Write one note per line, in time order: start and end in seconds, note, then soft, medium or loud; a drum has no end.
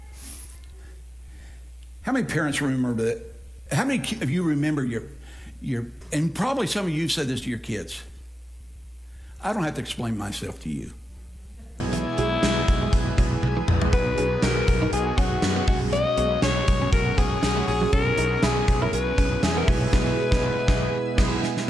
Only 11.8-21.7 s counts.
11.80 12.04 B1 medium
11.80 12.39 B2 medium
11.80 12.19 E3 soft
11.80 12.10 G#3 medium
11.80 12.10 B3 medium
11.80 12.19 B3 medium
11.80 12.10 E4 medium
11.80 12.16 E4 medium
11.80 12.10 G#4 medium
11.80 21.70 G#4 medium
11.80 13.91 B4 medium
11.80 13.89 G#5 medium
11.93 12.01 E3 medium
11.93 13.39 E4 loud
11.93 closed hi-hat medium
12.07 muted clean electric guitar stroke soft
12.17 12.36 B1 loud
12.17 12.26 F#3 medium
12.17 12.60 G#3 medium
12.17 12.60 B3 medium
12.17 12.94 B3 soft
12.17 12.93 E4 medium
12.17 12.60 E4 medium
12.17 12.60 G#4 medium
12.17 closed hi-hat medium
12.43 12.61 B1 loud
12.43 12.51 G#3 medium
12.43 snare loud
12.43 closed hi-hat medium
12.57 muted clean electric guitar stroke soft
12.67 12.86 B1 medium
12.67 13.50 G#3 medium
12.67 13.51 B3 medium
12.67 13.51 E4 medium
12.67 13.51 G#4 medium
12.67 kick medium
12.67 closed hi-hat medium
12.82 12.88 G#3 medium
12.91 13.11 B1 loud
12.91 13.92 E3 medium
12.91 13.93 B3 medium
12.91 kick loud
12.91 closed hi-hat medium
12.97 13.95 E4 medium
13.18 13.36 B1 loud
13.18 13.26 F#3 medium
13.18 kick medium
13.18 closed hi-hat medium
13.43 13.61 B1 medium
13.43 high tom medium
13.57 13.63 E3 medium
13.68 13.86 A#1 medium
13.68 muted clean electric guitar stroke soft
13.68 mid tom loud
13.81 13.91 G#3 medium
13.81 13.88 G#3 medium
13.81 13.91 B3 medium
13.81 13.91 E4 medium
13.81 13.91 G#4 medium
13.81 floor tom loud
13.92 14.11 B1 loud
13.92 14.18 B2 medium
13.92 14.64 B2 medium
13.92 14.18 F#3 medium
13.92 14.14 B3 medium
13.92 14.01 B3 medium
13.92 14.16 B3 medium
13.92 14.14 D#4 medium
13.92 14.14 F#4 medium
13.92 14.14 G#4 medium
13.92 14.44 B4 loud
13.92 15.66 D#5 medium
13.92 15.66 F#5 medium
13.92 kick loud
13.92 closed hi-hat medium
14.07 muted clean electric guitar stroke soft
14.17 14.36 B1 loud
14.17 14.93 F#3 soft
14.17 14.93 B3 medium
14.17 14.60 B3 medium
14.17 14.26 C#4 medium
14.17 14.60 D#4 medium
14.17 14.60 F#4 medium
14.17 14.60 G#4 medium
14.17 closed hi-hat medium
14.42 14.61 B1 medium
14.42 14.51 D#4 medium
14.42 14.92 A#4 medium
14.42 snare loud
14.42 closed hi-hat medium
14.57 muted clean electric guitar stroke soft
14.67 14.86 B1 medium
14.67 15.50 B3 medium
14.67 15.51 D#4 medium
14.67 15.51 F#4 medium
14.67 15.51 G#4 medium
14.67 kick medium
14.67 closed hi-hat medium
14.82 14.88 D#4 medium
14.92 15.11 B1 loud
14.92 15.67 B2 medium
14.92 15.69 F#3 medium
14.92 15.68 B3 medium
14.92 15.19 G#4 medium
14.92 closed hi-hat medium
15.18 15.36 B1 medium
15.18 15.26 C#4 medium
15.18 15.67 F#4 medium
15.18 kick medium
15.18 closed hi-hat medium
15.42 15.61 F#2 medium
15.42 muted clean electric guitar stroke soft
15.42 snare loud
15.42 closed hi-hat medium
15.56 15.63 B3 medium
15.67 16.04 B1 medium
15.67 16.39 B2 medium
15.67 16.19 F#3 soft
15.67 16.10 G#3 medium
15.67 15.76 G#3 medium
15.67 16.10 C#4 medium
15.67 16.19 C#4 medium
15.67 16.16 F#4 medium
15.67 15.79 F#4 medium
15.67 16.10 F#4 medium
15.67 16.10 G#4 medium
15.67 17.90 C#5 medium
15.67 17.91 F#5 medium
15.67 17.90 C#6 medium
15.67 kick loud
15.67 open hi-hat medium
15.93 16.01 F#3 medium
15.93 16.39 D#5 loud
15.93 closed hi-hat medium
16.07 muted clean electric guitar stroke soft
16.17 16.36 B1 medium
16.17 16.60 G#3 medium
16.17 16.26 B3 medium
16.17 16.60 C#4 medium
16.17 16.94 C#4 soft
16.17 16.92 F#4 medium
16.17 16.60 F#4 medium
16.17 16.60 G#4 medium
16.17 closed hi-hat medium
16.42 16.61 B1 loud
16.42 16.51 C#4 medium
16.42 16.89 C#5 loud
16.42 snare loud
16.42 closed hi-hat medium
16.57 muted clean electric guitar stroke soft
16.67 16.86 B1 loud
16.67 17.50 G#3 medium
16.67 17.50 C#4 medium
16.67 17.51 F#4 medium
16.67 17.51 G#4 medium
16.67 kick medium
16.67 closed hi-hat medium
16.82 16.88 C#4 medium
16.91 17.11 B1 loud
16.91 17.92 F#3 medium
16.91 17.93 C#4 medium
16.91 17.19 A#4 loud
16.91 kick loud
16.91 closed hi-hat medium
16.97 17.95 F#4 medium
17.18 17.36 B1 medium
17.18 17.26 B3 medium
17.18 17.67 G#4 loud
17.18 kick medium
17.18 closed hi-hat medium
17.43 17.61 B1 medium
17.43 snare loud
17.43 closed hi-hat medium
17.57 17.63 G#3 medium
17.67 17.86 A#1 medium
17.67 17.91 G#4 medium
17.67 muted clean electric guitar stroke soft
17.67 open hi-hat medium
17.81 17.88 F#3 medium
17.81 17.91 G#3 medium
17.81 17.91 C#4 medium
17.81 17.91 F#4 medium
17.81 17.91 G#4 medium
17.92 18.11 B1 loud
17.92 18.64 B2 medium
17.92 18.18 C#3 medium
17.92 18.18 G#3 medium
17.92 18.13 B3 medium
17.92 18.14 C#4 medium
17.92 18.01 C#4 medium
17.92 18.16 C#4 medium
17.92 18.14 E4 medium
17.92 18.14 G#4 medium
17.92 18.44 A#4 loud
17.92 19.66 C#5 medium
17.92 21.70 E5 medium
17.92 21.70 G#5 medium
17.92 kick loud
17.92 closed hi-hat medium
18.07 muted clean electric guitar stroke soft
18.17 18.36 B1 loud
18.17 18.93 G#3 soft
18.17 18.59 B3 medium
18.17 18.93 C#4 medium
18.17 18.60 C#4 medium
18.17 18.26 D#4 medium
18.17 18.60 E4 medium
18.17 18.60 G#4 medium
18.17 closed hi-hat medium
18.43 18.61 B1 loud
18.43 18.51 E4 medium
18.43 18.83 G#4 medium
18.43 snare loud
18.43 closed hi-hat medium
18.57 muted clean electric guitar stroke soft
18.67 18.86 B1 loud
18.67 19.50 B3 medium
18.67 19.50 C#4 medium
18.67 19.51 E4 medium
18.67 19.51 G#4 medium
18.67 kick medium
18.67 closed hi-hat medium
18.82 18.88 E4 medium
18.82 18.92 A#4 medium
18.92 19.11 B1 loud
18.92 19.68 C#3 medium
18.92 19.69 G#3 medium
18.92 19.68 C#4 medium
18.92 19.45 B4 loud
18.92 closed hi-hat medium
19.18 19.36 B1 medium
19.18 19.26 C#4 medium
19.18 kick medium
19.18 closed hi-hat medium
19.43 19.61 E2 medium
19.43 19.59 G#4 medium
19.43 muted clean electric guitar stroke soft
19.43 snare loud
19.43 closed hi-hat medium
19.57 19.63 B3 medium
19.57 19.70 A#4 medium
19.67 19.86 B1 medium
19.67 19.91 B2 medium
19.67 19.94 E3 medium
19.67 19.91 G#3 medium
19.67 19.76 G#3 medium
19.67 19.91 B3 medium
19.67 19.93 B3 medium
19.67 19.92 E4 medium
19.67 19.75 F#4 medium
19.67 21.70 B4 medium
19.67 21.68 B4 loud
19.67 kick loud
19.67 open hi-hat medium
19.74 19.96 G#4 medium
19.92 20.11 B1 loud
19.92 20.10 B2 medium
19.92 20.11 E3 loud
19.92 20.10 G#3 loud
19.92 20.10 B3 medium
19.92 20.11 B3 medium
19.92 20.10 E4 loud
19.92 20.11 E4 medium
19.92 kick loud
19.92 snare loud
19.92 crash medium
19.99 20.14 G#4 loud
20.31 20.49 B1 loud
20.31 20.48 G#3 loud
20.31 20.48 B3 loud
20.31 20.50 B3 loud
20.31 20.48 E4 loud
20.31 20.49 B4 loud
20.31 kick loud
20.31 snare loud
20.67 20.86 B1 loud
20.67 20.85 E3 loud
20.67 20.85 G#3 loud
20.67 20.85 B3 loud
20.67 20.87 B3 loud
20.67 20.86 E4 medium
20.67 20.86 G#4 medium
20.67 kick loud
20.67 snare loud
20.72 20.88 E4 loud
21.17 21.36 B1 medium
21.17 21.35 E3 medium
21.17 21.35 G#3 loud
21.17 21.35 B3 loud
21.17 21.36 B3 loud
21.17 21.36 E4 medium
21.17 21.36 G#4 loud
21.17 kick loud
21.17 snare loud
21.17 crash medium
21.22 21.38 E4 loud
21.43 snare medium
21.57 snare medium